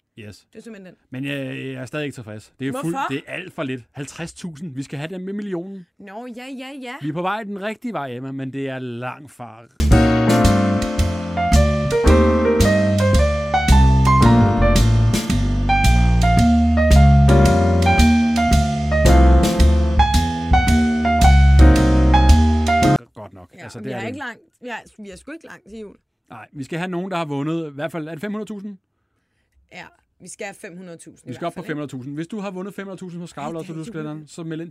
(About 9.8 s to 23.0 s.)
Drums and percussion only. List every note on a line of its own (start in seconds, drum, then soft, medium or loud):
9.91 kick medium
9.91 crash medium
10.29 snare medium
10.45 hi-hat pedal medium
10.45 ride medium
10.82 ride soft
10.99 ride medium
11.53 hi-hat pedal medium
11.53 ride medium
11.90 ride soft
12.07 ride medium
12.60 hi-hat pedal medium
12.60 ride medium
12.98 ride soft
13.14 ride medium
13.68 hi-hat pedal medium
13.68 ride medium
14.05 ride soft
14.22 ride medium
14.76 hi-hat pedal medium
14.76 ride medium
15.14 snare medium
15.14 ride soft
15.30 ride medium
15.84 hi-hat pedal medium
15.84 ride medium
16.21 ride soft
16.38 ride medium
16.91 hi-hat pedal medium
16.91 ride medium
17.29 ride soft
17.45 ride medium
17.82 ride soft
17.99 hi-hat pedal soft
17.99 ride medium
18.36 ride soft
18.52 ride medium
19.06 hi-hat pedal medium
19.06 ride medium
19.43 snare medium
19.43 ride soft
19.60 ride medium
19.97 kick medium
20.14 hi-hat pedal medium
20.14 ride medium
20.51 kick medium
20.68 ride medium
21.21 hi-hat pedal medium
21.21 ride medium
21.59 kick medium
21.59 ride medium
21.76 ride medium
22.29 hi-hat pedal medium
22.29 ride medium
22.66 ride soft
22.83 ride medium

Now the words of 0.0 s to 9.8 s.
Yes. Det er simpelthen den. Men jeg, jeg er stadig ikke tilfreds. Det er, fuld, Hvorfor? det er alt for lidt. 50.000. Vi skal have dem med millionen. Nå, ja, ja, ja. Vi er på vej den rigtige vej, Emma, men det er langt fra